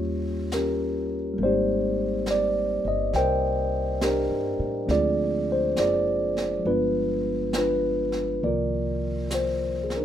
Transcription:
0.00 1.35 D#2 medium
0.00 1.33 G3 soft
0.00 1.36 A#3 soft
0.00 0.55 C#4 soft
0.00 1.40 F4 soft
0.00 0.54 G4 soft
0.00 0.20 C#5 medium
0.52 1.36 G4 soft
0.52 1.42 A#4 medium
0.52 snare soft
0.52 hi-hat pedal medium
0.56 1.37 C#4 soft
1.34 4.88 G3 soft
1.34 4.90 A#3 soft
1.38 2.81 G#1 medium
1.38 4.86 C4 soft
1.38 brush sweep soft
1.43 3.13 D#4 soft
1.43 3.13 G4 medium
1.43 2.24 C5 medium
1.43 2.30 D5 soft
2.26 snare soft
2.26 hi-hat pedal soft
2.31 2.88 D5 medium
2.85 3.11 G1 medium
2.85 3.13 D#5 medium
3.13 4.27 C2 medium
3.13 4.02 A#4 medium
3.13 4.87 C5 medium
3.13 4.05 G5 medium
3.13 brush sweep soft
3.13 snare soft
4.01 4.86 D4 soft
4.01 4.87 G4 soft
4.01 4.93 A#4 medium
4.01 snare soft
4.01 hi-hat pedal soft
4.30 4.58 G2 soft
4.59 4.87 A2 medium
4.87 5.73 D2 medium
4.87 6.58 F3 soft
4.87 6.62 G#3 soft
4.87 6.65 C4 soft
4.87 6.65 D4 soft
4.87 brush sweep soft
4.87 snare soft
4.91 5.78 F4 medium
4.91 5.79 G#4 medium
4.91 5.46 D5 medium
5.52 5.80 C5 medium
5.77 6.62 F#1 medium
5.77 6.63 F4 soft
5.77 6.63 G#4 soft
5.77 6.70 D5 medium
5.77 snare soft
5.77 hi-hat pedal soft
6.37 snare soft
6.59 8.39 F3 soft
6.63 8.38 G1 medium
6.63 8.41 G#3 soft
6.63 8.43 B3 soft
6.63 7.57 F4 soft
6.63 7.57 B4 medium
6.63 brush sweep soft
6.68 7.57 D4 soft
7.53 snare soft
7.53 hi-hat pedal soft
7.58 8.41 D4 soft
7.58 8.41 F4 soft
7.58 8.47 B4 medium
8.12 snare soft
8.42 10.05 C2 medium
8.42 10.05 D#3 soft
8.42 10.05 F3 soft
8.42 10.05 A#3 soft
8.42 10.05 F4 soft
8.42 10.05 D5 soft
8.42 brush sweep soft
8.46 9.95 A#4 medium
9.31 9.85 C5 medium
9.31 snare soft
9.31 hi-hat pedal soft
9.84 9.92 G#4 soft
9.90 snare soft
9.96 10.05 D4 soft
9.96 10.05 D#4 soft
9.96 10.05 A#4 soft

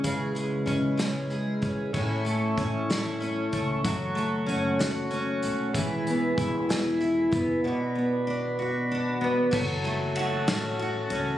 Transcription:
0.00 1.91 C#3 medium
0.00 1.94 C#3 medium
0.00 0.34 G#3 medium
0.00 1.91 G#3 medium
0.00 0.65 C#4 soft
0.00 1.91 E4 soft
0.04 1.29 G#4 medium
0.04 1.93 B4 medium
0.04 kick medium
0.04 closed hi-hat medium
0.35 0.96 G#3 soft
0.35 closed hi-hat soft
0.66 1.62 C#4 soft
0.66 kick medium
0.66 closed hi-hat medium
0.97 2.00 G#3 soft
0.97 snare medium
0.97 closed hi-hat medium
1.30 1.94 G#4 soft
1.30 closed hi-hat soft
1.62 2.58 C#4 soft
1.62 kick medium
1.62 closed hi-hat soft
1.93 2.54 A1 medium
1.93 3.84 A2 medium
1.93 2.88 E4 soft
1.93 5.69 A4 medium
1.93 5.69 C#5 medium
1.93 3.82 E5 soft
1.93 5.69 C#6 medium
1.93 kick medium
1.93 crash medium
2.25 3.53 A3 soft
2.25 closed hi-hat soft
2.58 3.49 A1 medium
2.58 3.20 C#4 medium
2.58 kick medium
2.58 closed hi-hat soft
2.90 3.84 E4 medium
2.90 snare loud
2.90 closed hi-hat medium
3.20 3.90 C#4 soft
3.20 closed hi-hat soft
3.52 3.82 C#2 medium
3.52 3.91 A3 soft
3.52 kick medium
3.52 closed hi-hat medium
3.84 4.44 F#1 medium
3.84 5.74 F#3 medium
3.84 4.78 F#4 medium
3.84 5.73 F#5 medium
3.84 kick medium
3.84 closed hi-hat medium
4.15 5.42 A3 medium
4.15 closed hi-hat soft
4.46 5.39 F#1 medium
4.46 5.09 C#4 medium
4.46 closed hi-hat medium
4.79 5.74 F#4 medium
4.79 snare loud
4.79 closed hi-hat medium
5.11 5.80 C#4 medium
5.11 closed hi-hat soft
5.43 5.73 B1 medium
5.43 5.81 A3 soft
5.43 closed hi-hat medium
5.73 6.33 E1 medium
5.73 7.64 E3 medium
5.73 7.61 G#4 medium
5.73 6.68 G#4 medium
5.73 9.49 B4 medium
5.73 7.61 E5 medium
5.73 9.49 B5 medium
5.73 kick loud
5.73 closed hi-hat loud
6.07 7.31 B3 medium
6.07 closed hi-hat soft
6.38 7.28 E1 medium
6.38 6.99 E4 medium
6.38 kick medium
6.38 closed hi-hat medium
6.69 7.64 G#4 medium
6.69 snare loud
6.69 closed hi-hat medium
7.01 7.70 E4 medium
7.01 closed hi-hat soft
7.32 7.62 F#1 medium
7.32 7.70 B3 medium
7.32 kick medium
7.32 closed hi-hat medium
7.64 9.53 B2 medium
7.64 9.51 F#4 medium
7.64 8.58 F#4 medium
7.64 9.51 D5 medium
7.95 9.20 B3 medium
8.27 8.90 D4 medium
8.59 10.16 F#4 medium
8.91 9.60 D4 medium
9.21 9.59 B3 medium
9.51 10.43 F#1 medium
9.51 11.38 F#3 medium
9.51 11.38 F#4 medium
9.51 11.38 A4 medium
9.51 11.38 C#5 medium
9.51 11.38 A5 medium
9.51 kick loud
9.51 crash medium
9.84 11.38 A3 medium
9.84 ride soft
10.16 10.79 F#4 medium
10.16 ride medium
10.48 11.07 A1 medium
10.48 11.11 C#4 medium
10.48 snare loud
10.48 ride medium
10.79 11.38 F#4 medium
10.79 ride soft
11.10 11.38 C#2 medium
11.10 11.38 C#4 medium
11.10 ride medium

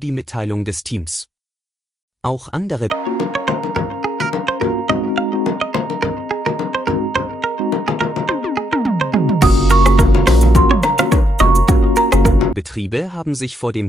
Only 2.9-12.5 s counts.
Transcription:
2.90 4.85 C#4 medium
2.90 4.85 A#4 medium
2.90 3.01 D#5 medium
2.90 4.85 F5 medium
2.90 9.38 A#5 medium
2.90 downlifter medium
3.06 3.22 A#3 medium
3.06 3.22 C#4 medium
3.06 3.22 F4 medium
3.06 3.22 F#4 medium
3.20 high bongo medium
3.35 3.43 C#5 medium
3.48 3.58 C5 medium
3.48 low bongo medium
3.63 high bongo medium
3.76 3.86 A#4 medium
3.76 low conga medium
4.04 4.20 G#4 medium
4.20 4.28 A#4 medium
4.20 low bongo medium
4.33 high bongo medium
4.48 4.56 C5 medium
4.60 4.78 A#3 medium
4.60 4.78 C#4 medium
4.60 4.78 F4 medium
4.60 4.78 F#4 medium
4.60 4.71 A#4 medium
4.60 low conga medium
4.89 5.29 G#3 medium
4.89 5.29 C4 medium
4.89 9.38 C4 medium
4.89 5.29 D#4 medium
4.89 5.29 F#4 loud
4.89 9.38 G#4 medium
4.89 9.38 D#5 medium
4.89 4.99 D#5 loud
4.89 low conga medium
5.18 5.27 F5 medium
5.32 5.48 G#3 medium
5.32 5.48 C4 medium
5.32 5.48 D#4 medium
5.32 5.48 F#4 medium
5.46 high bongo medium
5.61 5.69 D#5 medium
5.74 5.84 C5 medium
5.74 low bongo medium
5.90 high bongo medium
6.02 6.12 A#4 medium
6.02 low conga medium
6.31 6.41 G#4 medium
6.46 6.54 A#4 medium
6.46 low bongo medium
6.59 high bongo medium
6.75 6.83 C5 medium
6.87 7.05 G#3 medium
6.87 7.05 C4 medium
6.87 7.05 D#4 medium
6.87 7.05 F#4 medium
6.87 6.97 A#4 medium
6.87 low conga medium
7.15 7.25 C5 loud
7.15 low conga medium
7.44 7.54 A#4 medium
7.59 7.74 G#3 medium
7.59 7.75 C4 medium
7.59 7.75 D#4 medium
7.59 7.75 F#4 medium
7.72 high bongo medium
7.88 7.96 G#4 medium
7.88 low bongo medium
8.01 8.10 A#4 medium
8.01 low bongo medium
8.16 high bongo medium
8.16 low bongo medium
8.29 8.39 C5 medium
8.29 high tom medium
8.44 high tom medium
8.57 8.67 G#4 medium
8.73 8.81 A#4 medium
8.73 mid tom medium
8.85 mid tom medium
9.01 9.09 C5 medium
9.13 9.31 G#3 medium
9.13 9.31 C4 medium
9.13 9.31 D#4 medium
9.13 9.31 F#4 medium
9.13 9.24 G#4 medium
9.13 floor tom loud
9.29 floor tom medium
9.42 10.23 F#1 loud
9.42 9.82 A#3 loud
9.42 9.82 C#4 medium
9.42 9.82 F4 medium
9.42 9.52 F#4 loud
9.42 9.82 F#4 loud
9.42 12.53 A#4 medium
9.42 12.53 C#5 medium
9.42 12.53 F5 medium
9.42 12.53 A#5 medium
9.42 9.69 D#6 loud
9.42 kick loud
9.42 crash loud
9.42 low conga medium
9.42 shaker medium
9.70 9.80 A#4 medium
9.70 10.52 C#6 loud
9.70 shaker medium
9.86 10.24 A#3 medium
9.86 10.24 C#4 medium
9.86 10.24 F4 medium
9.86 10.24 F#4 medium
9.86 9.94 G#4 medium
9.86 cross-stick medium
9.86 shaker medium
9.99 10.09 A#4 medium
9.99 kick loud
9.99 high bongo medium
9.99 shaker medium
10.15 low bongo medium
10.27 10.60 A#1 medium
10.27 10.53 A#3 medium
10.27 10.53 C#4 medium
10.27 10.53 F4 medium
10.27 10.53 F#4 medium
10.27 10.37 C5 medium
10.27 cross-stick medium
10.27 open hi-hat medium
10.27 low bongo medium
10.27 shaker medium
10.41 low bongo medium
10.41 shaker medium
10.55 10.73 A#3 loud
10.55 10.73 C#4 medium
10.55 10.73 F4 medium
10.55 10.73 F#4 loud
10.55 10.69 C6 loud
10.55 kick loud
10.55 low conga medium
10.55 shaker medium
10.70 10.79 C#5 medium
10.70 mid tom loud
10.83 11.42 A#5 loud
10.83 cross-stick medium
10.83 high bongo medium
10.83 shaker medium
10.98 11.14 A#3 medium
10.98 11.14 C#4 medium
10.98 11.14 F4 medium
10.98 11.14 F#4 medium
10.98 11.07 F5 medium
10.98 cross-stick loud
10.98 low bongo medium
10.98 shaker medium
11.12 11.22 C#5 medium
11.12 kick loud
11.12 high bongo medium
11.12 shaker medium
11.39 11.62 F1 loud
11.39 11.57 A#3 medium
11.39 11.58 C#4 medium
11.39 11.58 F4 medium
11.39 11.58 F#4 medium
11.39 11.50 D#5 medium
11.39 11.99 C#6 loud
11.39 low conga medium
11.39 shaker medium
11.55 shaker medium
11.68 12.08 A#3 loud
11.68 12.08 C#4 medium
11.68 12.09 F4 medium
11.68 11.78 F#4 medium
11.68 12.09 F#4 loud
11.68 kick loud
11.68 low conga medium
11.68 shaker medium
11.96 12.07 A#4 medium
11.96 12.53 A#5 medium
11.96 shaker medium
12.12 12.44 F#1 medium
12.12 12.50 A#3 medium
12.12 12.50 C#4 medium
12.12 12.50 F4 medium
12.12 12.50 F#4 medium
12.12 12.21 G#4 medium
12.12 cross-stick loud
12.12 shaker medium
12.25 12.35 A#4 medium
12.25 kick loud
12.25 high bongo medium
12.25 shaker medium
12.41 low bongo medium

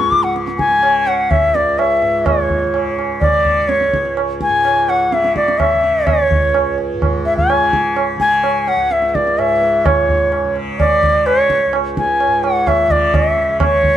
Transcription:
0.00 1.40 C#2 medium
0.00 2.02 G#2 medium
0.00 0.17 C#3 medium
0.00 0.12 C#6 medium
0.00 tabla te medium
0.11 0.25 D6 medium
0.11 tabla ke soft
0.17 0.78 C#3 soft
0.23 0.35 F#5 medium
0.23 tabla te soft
0.36 tabla te medium
0.47 tabla te medium
0.58 1.09 G#5 medium
0.58 tabla ke soft
0.71 tabla te soft
0.78 2.63 C#3 medium
0.83 tabla na medium
1.07 1.32 F#5 medium
1.07 tabla na soft
1.31 1.56 E5 medium
1.31 tabla na medium
1.31 tabla ge medium
1.40 3.87 C#2 medium
1.55 1.80 D5 medium
1.55 tabla te medium
1.79 2.28 E5 medium
1.79 tabla na medium
2.02 4.48 G#2 medium
2.02 tabla te soft
2.26 2.98 C#5 medium
2.26 tabla na medium
2.26 tabla ge medium
2.50 tabla ge medium
2.63 3.26 C#3 medium
2.74 tabla na medium
2.99 tabla na medium
3.21 3.70 D5 medium
3.21 tabla na medium
3.21 tabla ge medium
3.26 5.09 C#3 medium
3.45 tabla ge soft
3.68 4.16 C#5 medium
3.68 tabla te medium
3.81 tabla te medium
3.88 6.31 C#2 medium
3.94 tabla ke soft
4.05 tabla te soft
4.17 tabla na medium
4.41 4.91 G#5 medium
4.41 tabla ke soft
4.49 6.93 G#2 medium
4.65 tabla na medium
4.88 5.15 F#5 medium
4.88 tabla na soft
5.09 5.72 C#3 medium
5.09 tabla te medium
5.13 5.36 E5 medium
5.24 tabla te medium
5.36 5.60 D5 medium
5.36 tabla ke soft
5.48 tabla te medium
5.59 6.08 E5 medium
5.59 tabla na medium
5.59 tabla ge medium
5.72 7.55 C#3 medium
5.84 tabla te soft
6.06 6.78 C#5 medium
6.06 tabla na medium
6.06 tabla ge medium
6.31 8.76 C#2 medium
6.31 tabla ge medium
6.54 tabla na medium
6.78 tabla na soft
6.94 9.38 G#2 medium
7.02 tabla na medium
7.02 tabla ge medium
7.25 7.36 E5 medium
7.25 tabla te soft
7.37 8.04 G#5 medium
7.37 tabla ge medium
7.50 tabla na medium
7.55 8.16 C#3 medium
7.73 tabla ke medium
7.96 tabla na medium
8.16 10.44 C#3 medium
8.16 tabla ke medium
8.21 8.70 G#5 medium
8.44 tabla na medium
8.67 8.93 F#5 medium
8.67 tabla na soft
8.76 11.66 C#2 medium
8.91 9.09 E5 medium
8.91 tabla te medium
9.02 tabla te medium
9.09 9.16 E5 medium
9.15 9.40 D5 medium
9.15 tabla ke medium
9.27 tabla te medium
9.38 9.85 G#2 medium
9.38 9.87 E5 medium
9.38 tabla na medium
9.62 tabla te soft
9.85 12.27 G#2 soft
9.85 10.56 C#5 medium
9.85 tabla na loud
9.85 tabla ge medium
10.09 tabla ge medium
10.32 tabla na medium
10.44 11.06 C#3 medium
10.56 tabla na soft
10.79 11.28 D5 loud
10.79 tabla na medium
10.79 tabla ge medium
11.03 12.88 C#3 medium
11.03 tabla ge medium
11.26 11.73 C#5 medium
11.26 tabla na medium
11.50 tabla ke medium
11.66 13.97 C#2 medium
11.73 tabla na medium
11.97 12.45 G#5 medium
11.97 tabla ke medium
12.20 tabla na medium
12.27 13.97 G#2 medium
12.44 12.69 F#5 medium
12.44 tabla na medium
12.67 12.93 E5 medium
12.67 tabla na medium
12.67 tabla ge medium
12.88 13.49 C#3 medium
12.88 13.16 D5 medium
12.88 tabla ge soft
13.14 13.61 E5 medium
13.14 tabla na medium
13.14 tabla ge medium
13.37 tabla te medium
13.49 13.97 C#3 medium
13.60 13.97 C#5 medium
13.60 tabla na loud
13.60 tabla ge medium
13.84 tabla ge medium

